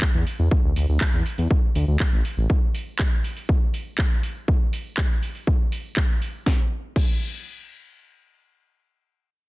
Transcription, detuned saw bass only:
0.14 E2
0.39 E2
0.64 D2
0.76 D2
0.89 D2
1.13 E2
1.38 E2
1.75 D2
1.88 D2
2.12 A1
2.37 A1

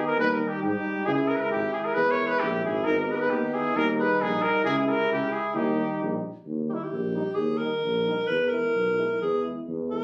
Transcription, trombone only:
Already playing: D#4
0.17 D#4
1.06 E4
1.96 E4
2.87 D#4
3.74 D#4
4.63 E4
5.54 D#4
6.69 D#4
7.14 D#4
7.60 D#4
8.05 D#4
8.52 E4
8.97 E4
9.42 E4
9.89 E4

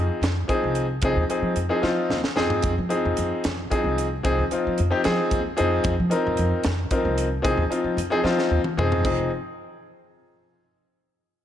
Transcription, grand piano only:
Already playing: F3 C4 D#4 G#4
0.48 F3 C4 D#4 G#4
1.03 F3 C4 D#4 G#4
1.29 F3 C4 D#4 G#4
1.69 F3 C4 D#4 G#4
1.82 F3 C4 D#4 F4
2.36 F3 C4 D#4 G#4
2.89 F3 C4 D#4 G#4
3.70 F3 C4 D#4 G#4
4.23 F3 C4 D#4 G#4
4.51 F3 C4 D#4 F4
4.91 F3 C4 D#4 G4
5.04 F3 C4 D#4 G#4
5.57 F3 C4 D#4 G#4
6.10 F3 C4 D#4 A#4
6.91 F3 C4 D#4 A#4
7.42 F3 C4 D#4 G#4
7.70 F3 C4 D#4 F4
8.10 F3 C4 D#4 G#4
8.24 F3 C4 D#4 F4
8.77 F3 C4 D#4 G#4
9.05 F3 C4 D#4 G#4

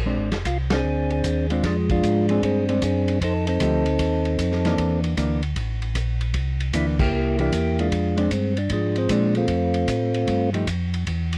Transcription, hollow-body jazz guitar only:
0.06 G#3 C4 D4
1.51 G#3 C4 D4
2.30 G#3 C4 D4
2.69 G#3 C4 D4
3.61 F3 A3 D#4 G4
4.66 E3 A#3 D4
5.17 E3 A#3 D4
6.74 E3 A#3 D4
7.39 E3 A#3 D4
8.16 G#3 C4 D4
9.10 G#3 C4 D4
10.53 F3 A3 D#4 G4

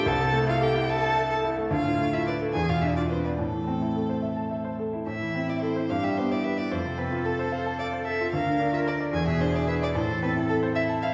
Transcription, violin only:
0.07 A5
0.49 F5
0.63 G5
0.90 A5
1.32 A5
1.72 F5
2.13 E5
2.27 D5
2.53 G#5
2.69 F5
2.82 E5
2.96 D5
3.10 C5
3.24 B4
3.38 A4
5.07 E5
5.49 D5
5.61 C5
5.90 F5
6.04 E5
6.17 C5
6.32 D5
6.44 E5
6.58 D5
6.71 C5
6.98 B4
7.25 A4
7.52 C5
7.79 D5
8.04 E5
8.32 F5
8.73 E5
8.87 D5
9.14 G#5
9.28 E5
9.40 C5
9.55 D5
9.68 E5
9.83 D5
9.95 C5
10.23 B4
10.49 A4
10.75 E5
11.02 F5

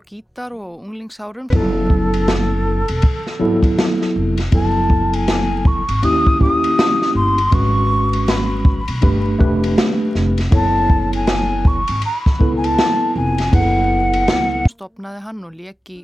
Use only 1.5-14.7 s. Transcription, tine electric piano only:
1.52 F#3 B3 E4 A4
3.40 F#3 B3 E4 A4
4.52 F#3 B3 E4 A4
6.02 A#3 C#4 E4 G4
6.39 A#3 C#4 E4 G4
7.51 G#3 C#4 F#4 B4
9.02 A3 D4 G4 B4
9.39 A3 D4 G4 B4
10.51 B3 E4 A4 C#5
12.39 B3 E4 A4 B4
13.52 B3 E4 G#4 B4
13.59 A4

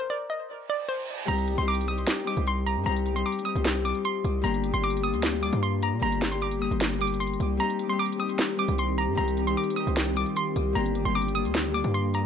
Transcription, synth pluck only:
0.10 D5
0.30 D#5
0.70 D5
0.89 C5
1.28 A#5
1.58 C6
1.68 D6
1.88 D#6
2.27 D6
2.48 C6
2.67 A#5
2.86 A#5
3.16 C6
3.26 D6
3.45 D#6
3.85 D6
4.05 C6
4.44 A#5
4.74 C6
4.84 D6
5.03 D#6
5.43 D6
5.63 C6
5.83 A#5
6.03 A#5
6.32 C6
6.42 D6
6.62 D#6
7.01 D6
7.20 C6
7.60 A#5
7.89 C6
7.99 D6
8.20 D#6
8.59 D6
8.79 C6
8.98 A#5
9.18 A#5
9.47 C6
9.57 D6
9.76 D#6
10.17 D6
10.37 C6
10.75 A#5
11.05 C6
11.15 D6
11.35 D#6
11.74 D6
11.94 C6
12.15 A#5

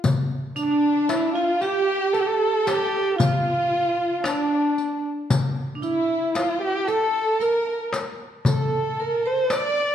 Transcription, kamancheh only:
0.57 D4
1.09 E4
1.34 F4
1.61 G4
2.13 A4
2.21 G4
2.27 A4
2.67 G4
3.19 F4
4.25 D4
5.82 E4
6.35 F4
6.62 G4
6.88 A4
7.42 A#4
8.47 A4
9.00 A#4
9.27 C5
9.52 D5

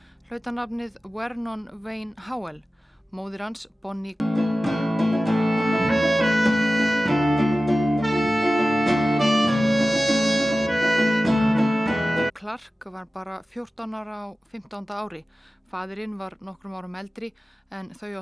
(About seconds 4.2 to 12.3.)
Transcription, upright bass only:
Already playing: E2
4.64 A1
5.87 E2
6.45 E2
7.05 D2
8.25 A1
8.86 D2
9.44 C#2
10.64 E2
11.25 D2
11.86 E2

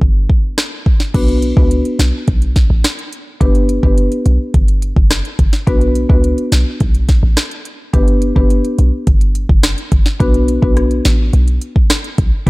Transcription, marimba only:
1.14 B3 D4 F#4 B4
1.57 B3 D4 F#4 B4
3.41 B3 D4 G4 B4
3.83 B3 D4 G4 B4
5.67 B3 D4 F#4 B4
6.09 B3 D4 F#4 B4
7.93 B3 D4 G4 B4
8.36 B3 D4 G4 B4
10.20 B3 D4 F#4 B4
10.62 B3 D4 F#4 B4

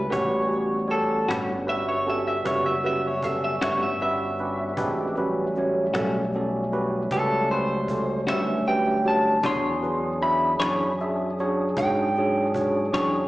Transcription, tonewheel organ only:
0.12 G3 B3 C#4 F#4
4.77 G#3 C4 D4 G4
5.15 F#3 G3 A3 C#4
9.43 F#3 C#4 D4 G#4

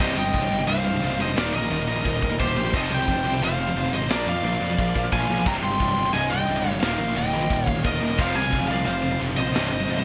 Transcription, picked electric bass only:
0.00 C1
0.16 G1
0.34 C1
0.51 G1
0.67 C1
1.02 C1
1.19 F1
1.37 D#1
1.54 A#1
1.70 D#1
1.88 A#1
2.05 D#1
2.40 D#1
2.56 A#1
2.73 F1
2.91 C2
3.08 F1
3.25 C2
3.41 F1
3.76 F1
3.93 G#1
4.10 A#1
4.26 F2
4.43 A#1
4.60 F2
4.78 A#1
5.12 A#1
5.29 B1
5.46 C1
5.62 G1
5.80 C1
5.96 G1
6.13 C1
6.48 C1
6.65 G1
6.81 D#1
6.99 A#1
7.16 D#1
7.33 A#1
7.50 D#1
7.85 D#1
8.01 D#1
8.19 F1
8.35 C2
8.53 F1
8.70 C2
8.86 F1
9.21 F1
9.37 A#1
9.55 C1
9.72 G1
9.89 C1

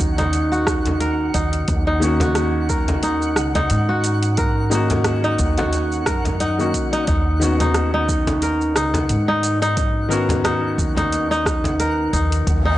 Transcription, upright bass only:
0.00 D#2
1.35 D#2
1.68 D#2
3.37 C#2
3.70 G#2
5.39 D#2
6.07 F#2
7.08 D#2
8.76 C#2
9.10 G#2
10.78 D#2
12.13 D#2
12.47 D#2

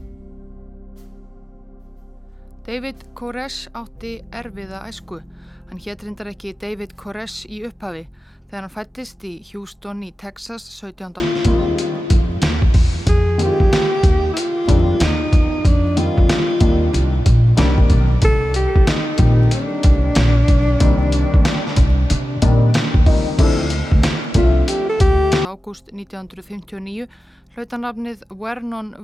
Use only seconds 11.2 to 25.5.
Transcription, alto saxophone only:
Already playing: F4
13.09 G#4
13.42 G4
14.34 E4
14.39 F4
15.03 D#4
15.67 D4
15.98 F4
18.25 A4
18.56 G4
18.88 D#4
19.54 D4
24.38 F4
24.69 G4
24.89 A4
25.01 G4

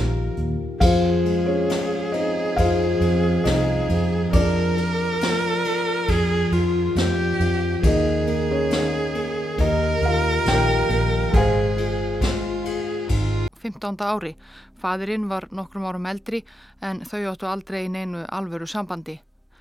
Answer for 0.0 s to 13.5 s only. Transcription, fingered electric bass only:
Already playing: A#1
0.37 D#2
0.81 F2
2.57 F2
3.01 F2
3.45 C2
3.90 F2
4.33 F2
6.09 F2
6.52 F2
6.95 F2
7.40 F2
7.83 D#2
9.58 D#2
10.02 D#2
10.46 A#1
10.89 A#1
11.34 G#1
13.09 G#1

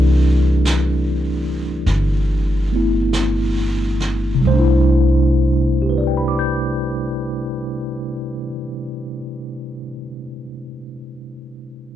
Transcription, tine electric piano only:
Already playing: E3 G3 A3 C4 D4 E4 G4 A4 B4 D5
2.72 A3 B3 E4
4.35 C3
4.42 G3
4.47 A3 C5
4.54 D4
4.60 E4
5.82 G4
5.89 B4
5.98 D5
6.07 G5
6.17 B5
6.28 D6
6.39 G6

